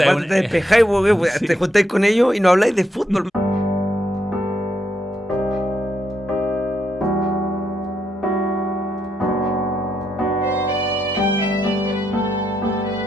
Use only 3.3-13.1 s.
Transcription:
X:1
M:4/4
L:1/8
Q:1/4=123
K:G
V:1 name="Violin section"
z8 | z8 | z8 | z4 z c d2 |
g e d B A2 A B |]
V:2 name="Grand piano"
[B,GA]3 z [B,GA]3 z | [C_EG]3 z [CEG]3 [G,=EF]- | [G,EF]2 z2 [G,EF]3 z | [B,DF]3 z [B,DF]3 z |
[A,B,G]2 [A,B,G]2 [A,B,A]2 [A,B,G]2 |]
V:3 name="Grand piano" clef=bass
[G,,,G,,]8 | [C,,C,]6- [C,,C,] [E,,E,]- | [E,,E,]6- [E,,E,] z | [F,,,F,,]8 |
[G,,,G,,]8 |]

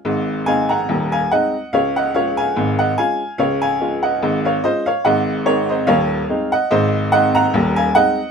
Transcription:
X:1
M:2/4
L:1/16
Q:"Swing 16ths" 1/4=72
K:Db
V:1 name="Upright piano"
[fa]2 [fa] [gb]2 [fa] [eg]2 | [df] [eg] [df] [fa]2 [eg] [fa]2 | [df] [fa]2 [eg]2 [df] [ce] [df] | [eg]2 [Bd] [ce] [df]3 [eg] |
[ce]2 [eg] [gb]2 [fa] [eg]2 |]
V:2 name="Upright piano" clef=bass
[A,,,A,,]2 [A,CE]2 [E,,,E,,]2 [A,CE]2 | [D,,D,]2 [A,DF]2 [A,,,A,,]2 [A,DF]2 | [D,,D,]2 [A,DF]2 [A,,,A,,]2 [A,DF]2 | [A,,,A,,]2 [A,CE]2 [E,,,E,,]2 [A,CE]2 |
[A,,,A,,]2 [A,CE]2 [E,,,E,,]2 [A,CE]2 |]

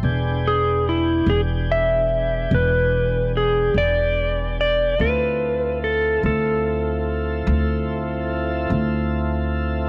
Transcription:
X:1
M:12/8
L:1/8
Q:3/8=48
K:Ephr
V:1 name="Electric slide guitar"
z ^G E G e2 B2 G d2 d | B2 A A6 z3 |]
V:2 name="Tonewheel organ"
[B,D^G=g]12 | [CEFA]12 |]
V:3 name="Upright bass" clef=bass
E,,,3 E,,,3 E,,,3 E,,,3 | D,,3 D,,3 D,,3 D,,3 |]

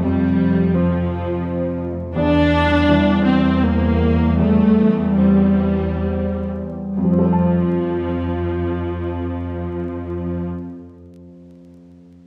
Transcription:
X:1
M:3/4
L:1/8
Q:1/4=71
K:F
V:1 name="Harp"
(3[F,,C,A,FAc] C, A, (3F c A (3c F A, | (3E,, E, G, (3G c G- (3G G G, | (3E,, E, G, (3G c G (3c G G, | [F,,F,A,Fcf]6- |
[F,,F,A,Fcf]6 |]
V:2 name="Viola section" clef=bass
G,2 F,3 z | D3 C B,2 | A,2 G,3 z | F,6- |
F,6 |]
V:3 name="Grand piano" clef=bass
[F,,C,]2 C4 | E,,2 E,4 | E,,2 C4 | [F,,F,CAca]6- |
[F,,F,CAca]6 |]
V:4 name="Cello section" clef=bass
F,,6 | E,,6- | E,,4- E,, z | F,,6- |
F,,6 |]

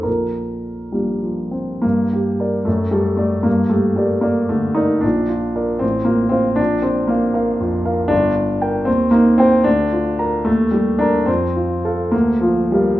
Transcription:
X:1
M:6/8
L:1/8
Q:3/8=75
K:Bb
V:1 name="Grand piano"
B,,,3 [F,B,D]3 | [K:Gm] G,, G [Bd] ^F,, A d | G,, G [Bd] [Bd] D, [Bd] | B,,, F [Bd] A,,, F [cf] |
B,,, D [Bf] [Bf] F,, [Bf] | [K:Bb] G,,, D [Bg] E,, E [cg] | D,, F [Bb] E,, G [Bb] | F,, F [Af] D,, F [Bf] |]
V:2 name="Grand piano"
B3 G, F, C | [K:Gm] B,3 A, G, A, | B, A, G, B, A, E | D3 C B, C |
D C B, z3 | [K:Bb] D3 C B, C | D3 A, G, D | C3 B, F, G, |]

